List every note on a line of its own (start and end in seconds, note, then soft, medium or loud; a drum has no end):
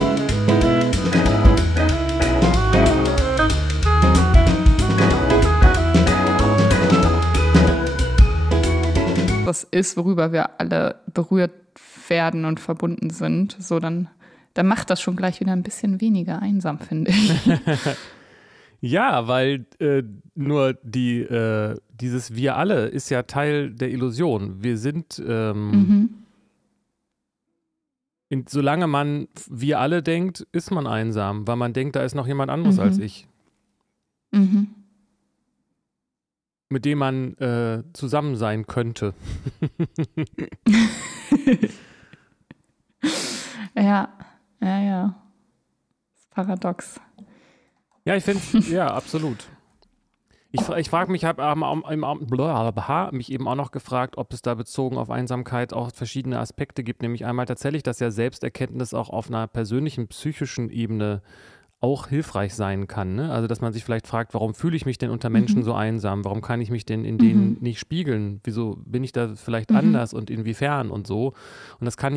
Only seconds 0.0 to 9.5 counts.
0.00 0.27 C#3 medium
0.00 0.13 G#3 medium
0.00 0.14 B3 medium
0.00 0.14 E4 medium
0.00 0.18 E4 medium
0.17 0.34 G#3 medium
0.17 ride soft
0.29 0.60 G#2 medium
0.29 0.50 B3 medium
0.29 kick soft
0.29 hi-hat pedal medium
0.29 ride medium
0.48 0.90 G#3 medium
0.48 0.90 B3 medium
0.48 0.65 D#4 medium
0.48 0.91 E4 medium
0.48 ride medium
0.61 0.92 B2 medium
0.61 0.82 E4 loud
0.61 kick soft
0.61 ride medium
0.81 0.99 G#3 medium
0.81 ride soft
0.93 1.24 F#2 medium
0.93 kick soft
0.93 hi-hat pedal medium
0.93 ride medium
0.97 1.14 B3 medium
1.04 snare soft
1.12 1.54 B3 medium
1.12 1.54 C#4 medium
1.12 1.55 D#4 medium
1.12 1.30 D#4 medium
1.12 1.55 E4 medium
1.12 1.55 G#4 medium
1.12 snare soft
1.12 ride soft
1.25 1.56 G#2 medium
1.25 1.59 E4 medium
1.25 kick soft
1.25 ride medium
1.45 1.56 G#3 medium
1.45 1.56 B3 medium
1.45 1.57 E4 medium
1.45 kick medium
1.45 ride soft
1.57 1.88 E2 medium
1.57 kick soft
1.57 hi-hat pedal medium
1.57 ride medium
1.76 1.87 B3 medium
1.76 1.88 C#4 medium
1.76 1.88 D#4 medium
1.76 1.94 D#4 medium
1.76 1.88 E4 medium
1.76 1.88 G#4 medium
1.76 ride soft
1.89 2.20 C#2 medium
1.89 2.44 E4 loud
1.89 kick soft
1.89 ride medium
2.09 ride soft
2.20 2.52 B1 medium
2.20 2.53 B3 medium
2.20 2.53 C#4 medium
2.20 2.53 D#4 medium
2.20 2.53 E4 medium
2.20 2.53 G#4 medium
2.20 kick soft
2.20 hi-hat pedal medium
2.20 ride medium
2.42 2.58 F4 medium
2.42 snare soft
2.42 ride soft
2.53 2.84 G#1 medium
2.53 2.78 F#4 loud
2.53 kick soft
2.53 ride medium
2.72 2.84 F#3 medium
2.72 3.15 G#3 medium
2.72 3.15 C4 medium
2.72 2.85 C4 medium
2.72 3.15 D#4 medium
2.72 2.85 D#4 medium
2.72 3.15 F#4 medium
2.72 3.15 G#4 medium
2.72 ride medium
2.77 2.92 E4 loud
2.86 3.17 C2 medium
2.86 kick soft
2.86 hi-hat pedal medium
2.86 ride medium
2.91 3.07 D#4 medium
3.05 3.23 C#4 medium
3.05 ride medium
3.17 3.28 C#2 medium
3.17 kick soft
3.17 ride medium
3.22 3.39 C4 loud
3.28 3.39 C2 medium
3.37 3.49 G#1 medium
3.37 3.46 D#4 loud
3.37 ride soft
3.50 3.81 D2 medium
3.50 kick soft
3.50 hi-hat pedal medium
3.50 ride medium
3.70 ride medium
3.82 4.13 D#2 medium
3.82 4.19 G#4 medium
3.82 kick soft
3.82 ride medium
4.02 4.13 F#3 medium
4.02 4.14 C4 medium
4.02 4.14 D#4 medium
4.02 ride medium
4.14 4.45 E2 loud
4.14 4.34 F#4 medium
4.14 kick soft
4.14 snare soft
4.14 hi-hat pedal medium
4.14 ride medium
4.34 4.51 E4 medium
4.34 kick medium
4.34 ride medium
4.46 4.64 F#2 medium
4.46 4.84 D#4 medium
4.46 kick soft
4.46 snare soft
4.46 ride medium
4.66 4.72 F#2 soft
4.66 kick medium
4.66 ride soft
4.78 5.09 G#2 medium
4.78 kick soft
4.78 hi-hat pedal medium
4.78 ride medium
4.82 5.16 F#4 medium
4.89 snare soft
4.98 5.40 B3 medium
4.98 5.40 C#4 medium
4.98 5.40 D#4 medium
4.98 5.40 E4 medium
4.98 5.40 G#4 medium
4.98 snare soft
4.98 ride soft
5.10 5.20 C#2 medium
5.10 kick soft
5.10 ride medium
5.15 5.47 B4 loud
5.21 5.32 B1 medium
5.30 5.41 G#1 medium
5.30 5.41 B3 medium
5.30 5.41 E4 medium
5.30 5.42 G#4 medium
5.30 ride medium
5.42 5.60 D#2 medium
5.42 5.63 G#4 medium
5.42 kick soft
5.42 hi-hat pedal medium
5.42 ride medium
5.61 5.68 D#2 soft
5.61 5.73 B3 medium
5.61 5.73 C#4 medium
5.61 5.73 D#4 medium
5.61 5.73 E4 medium
5.61 5.79 F#4 loud
5.61 5.74 G#4 medium
5.61 kick medium
5.61 ride medium
5.74 6.05 E2 medium
5.74 6.09 E4 medium
5.74 kick soft
5.74 ride medium
5.94 snare medium
5.94 ride soft
6.06 6.38 F#2 medium
6.06 6.54 B3 medium
6.06 6.54 C#4 medium
6.06 6.54 D#4 medium
6.06 6.54 E4 medium
6.06 6.55 G#4 medium
6.06 6.42 G#4 medium
6.06 kick soft
6.06 hi-hat pedal medium
6.06 ride medium
6.27 ride soft
6.39 6.70 G#2 loud
6.39 6.74 C#5 loud
6.39 kick soft
6.39 ride medium
6.58 snare soft
6.58 ride soft
6.70 7.02 F#2 loud
6.70 7.18 B3 medium
6.70 7.19 C#4 medium
6.70 7.18 D#4 medium
6.70 7.19 E4 medium
6.70 7.19 G#4 medium
6.70 6.91 B4 loud
6.70 kick soft
6.70 hi-hat pedal soft
6.70 ride medium
6.81 snare soft
6.90 7.07 A4 medium
6.90 snare medium
6.90 ride soft
7.03 7.34 E2 medium
7.03 7.39 G#4 medium
7.03 kick soft
7.03 ride medium
7.22 ride soft
7.34 7.66 D#2 medium
7.34 7.55 G#4 loud
7.34 7.62 B4 medium
7.34 kick soft
7.34 hi-hat pedal medium
7.34 ride medium
7.54 7.66 B3 medium
7.54 7.66 C#4 medium
7.54 7.66 D#4 medium
7.54 7.67 E4 medium
7.54 7.67 G#4 medium
7.54 8.00 B4 loud
7.54 snare medium
7.54 ride medium
7.67 7.98 C#2 medium
7.67 7.85 B3 medium
7.67 7.85 E4 medium
7.67 7.85 G#4 medium
7.67 kick soft
7.67 ride soft
7.87 ride soft
7.99 8.30 B1 medium
7.99 8.18 B4 medium
7.99 kick soft
7.99 hi-hat pedal medium
7.99 ride medium
8.18 8.49 G#4 medium
8.18 kick medium
8.18 ride medium
8.30 8.62 D#2 medium
8.51 8.93 B3 soft
8.51 8.94 E4 medium
8.51 8.94 G#4 medium
8.51 ride soft
8.63 8.94 E2 medium
8.63 8.85 F#4 medium
8.63 kick soft
8.63 hi-hat pedal medium
8.63 ride medium
8.83 8.90 E4 medium
8.83 ride soft
8.95 9.27 F#2 medium
8.95 9.13 F#3 medium
8.95 9.13 C#4 medium
8.95 9.13 E4 medium
8.95 9.14 A4 medium
8.95 kick soft
8.95 ride medium
9.06 snare soft
9.15 9.26 E4 medium
9.15 snare soft
9.15 ride soft
9.28 9.46 G#2 medium
9.28 9.46 F#4 medium
9.28 kick soft
9.28 hi-hat pedal soft
9.28 ride medium